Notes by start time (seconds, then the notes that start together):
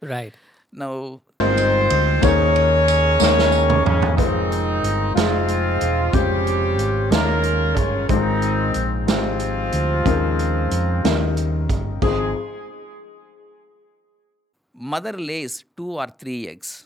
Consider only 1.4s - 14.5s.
Already playing: G1 G#2 G#3 C4 D#4 F4 A#4 C5
1.57 ride bell, tambourine
1.90 D2, ride bell
2.21 D#2 D#3 A#3 C#4 D#4 G#4 A#4 C#5, kick, ride bell, tambourine
2.56 ride bell
2.88 ride bell, tambourine
3.20 D#2 D#3 A#3 C#4 D#4 C5 G5, snare, tambourine
3.29 C#5
3.39 snare
3.52 tambourine
3.70 mid tom
3.85 E2 C#3 C#4, mid tom
4.02 floor tom
4.16 F1 D#3 G#3 C4 D#4 F4 B4, kick, closed hi-hat
4.25 C5
4.52 closed hi-hat
4.83 G1, closed hi-hat
5.14 F1 F3 G#3 C4 D#4 F4 G#4, snare, closed hi-hat
5.48 closed hi-hat
5.81 E1, closed hi-hat
6.13 F1 C#3 G3 G#3 C4 C#4 F4 G4 C5, kick, closed hi-hat
6.47 closed hi-hat
6.78 G#1, closed hi-hat
7.10 D#2 D#3 G#3 A#3 C#4 D#4 F4 A#4 C#5, snare, closed hi-hat
7.43 closed hi-hat
7.76 G1 C#3 C#4, kick, closed hi-hat
8.09 G#1 G#2 D#3 G#3 C4 D#4 F4 C5, kick, closed hi-hat
8.42 closed hi-hat
8.74 A#1, closed hi-hat
9.06 G#1 F3 G#3 C4 D#4 F4 G4, snare, closed hi-hat
9.39 closed hi-hat
9.72 D2, closed hi-hat
10.04 D#2 C#3 D#3 G#3 D#4 A#4, kick, closed hi-hat
10.39 closed hi-hat
10.71 F2, closed hi-hat
11.03 D#2 C#3 D#3 G3 D#4 A#4, snare, closed hi-hat
11.37 closed hi-hat
11.69 G1, kick, closed hi-hat
12.02 G#1 F3 G#3 C4 D#4 G#4, kick, crash